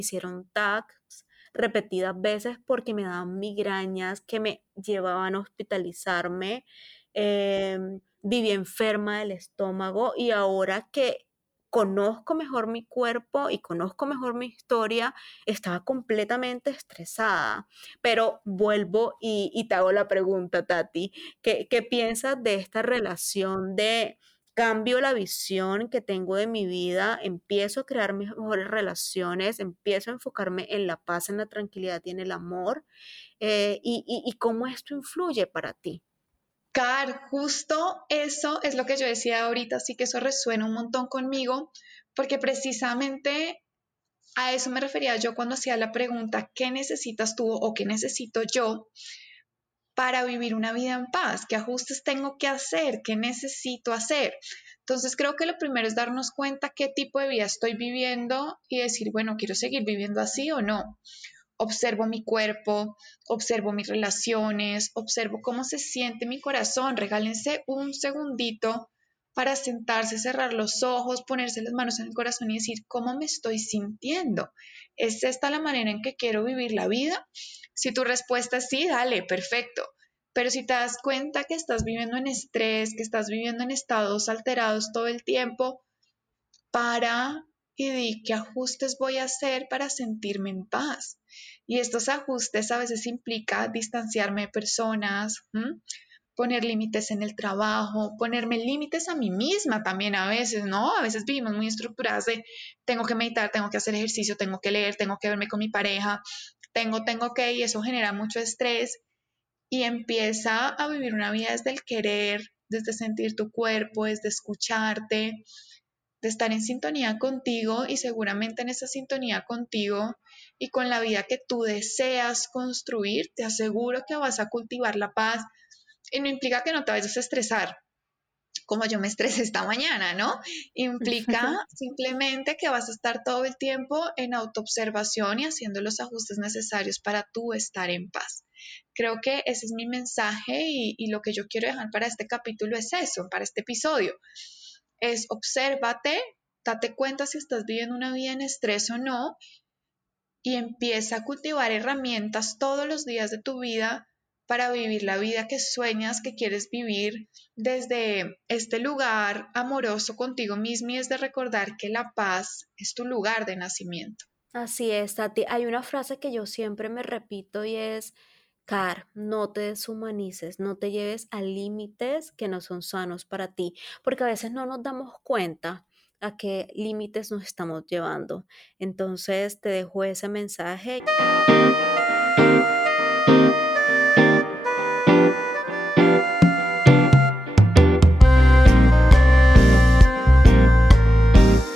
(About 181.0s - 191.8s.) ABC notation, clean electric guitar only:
X:1
M:4/4
L:1/8
Q:"Swing 16ths" 1/4=67
K:Cdor
V:1 name="Clean electric guitar"
z [E,B,CG] z [E,B,CG] z [E,B,CG] z [E,B,CG] | z [F,=B,DG] z [F,B,DG] z [F,B,DG] z [F,B,DG] | z [G,B,EG] z [G,B,EG] z [G,B,EG] z [G,B,EG] |]